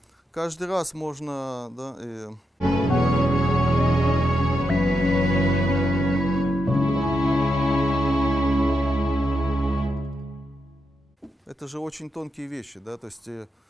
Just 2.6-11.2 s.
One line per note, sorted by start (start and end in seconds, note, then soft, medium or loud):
2.60 2.90 F#1 medium
2.60 2.86 F#2 soft
2.60 2.90 F#2 medium
2.60 2.93 F#2 medium
2.60 2.79 C#3 soft
2.60 2.89 A3 soft
2.60 2.62 C#4 soft
2.60 2.87 C#4 medium
2.60 2.89 C#4 soft
2.60 3.32 C#4 soft
2.60 2.90 C#4 soft
2.60 2.90 A4 soft
2.60 2.91 A4 soft
2.60 2.93 A4 soft
2.60 2.90 B4 soft
2.60 2.92 C#5 soft
2.60 3.76 C#5 soft
2.60 2.87 G#5 medium
2.60 2.93 A5 medium
2.87 4.66 E1 soft
2.87 4.73 E2 soft
2.87 4.66 E2 soft
2.87 4.68 F#3 medium
2.87 4.54 C#4 soft
2.87 4.66 C#4 soft
2.87 4.66 G#4 soft
2.87 3.32 B4 soft
2.87 3.32 C#5 soft
2.87 4.65 F#5 medium
2.87 4.71 C#6 soft
3.19 3.65 C#4 soft
3.32 5.16 C#4 soft
3.32 3.75 C#5 soft
3.32 4.68 C#5 soft
3.48 3.95 C#5 soft
3.77 4.25 C#4 soft
3.77 5.65 C#5 soft
3.77 4.23 D#5 soft
4.07 4.57 E3 soft
4.22 4.70 C#5 soft
4.22 4.73 G#5 soft
4.38 4.69 C#4 soft
4.68 6.38 F#1 soft
4.68 6.72 F#2 soft
4.68 6.64 F#2 soft
4.68 6.38 F#2 soft
4.68 6.14 E3 soft
4.68 6.42 B3 soft
4.68 5.56 C#4 soft
4.68 6.42 B4 soft
4.68 6.18 B4 soft
4.68 6.38 C#5 soft
4.68 6.13 E5 soft
4.68 6.25 B6 soft
5.01 5.54 C#4 soft
5.17 6.74 C#4 soft
5.35 5.87 C#5 soft
5.66 6.21 C#4 soft
5.66 6.19 C#4 soft
5.66 6.95 C#5 soft
6.00 6.55 C#3 soft
6.16 6.68 E4 soft
6.16 6.72 B5 soft
6.34 6.68 C#4 soft
6.67 9.79 C#2 soft
6.67 9.80 C#2 soft
6.67 10.58 C#3 soft
6.67 9.81 G#3 soft
6.67 9.80 C#4 soft
6.67 9.81 C#4 soft
6.67 9.81 E4 soft
6.67 9.82 E4 soft
6.67 6.94 C#5 soft
6.67 9.81 C#6 soft
6.75 9.86 C#3 soft
6.75 9.87 C#4 soft
6.81 9.93 E4 soft
6.88 10.00 G#4 soft
6.96 10.07 C#5 soft
6.96 10.08 C#5 soft
7.02 10.14 G#5 soft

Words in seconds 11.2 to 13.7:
это же очень тонкие вещи, да, то есть э,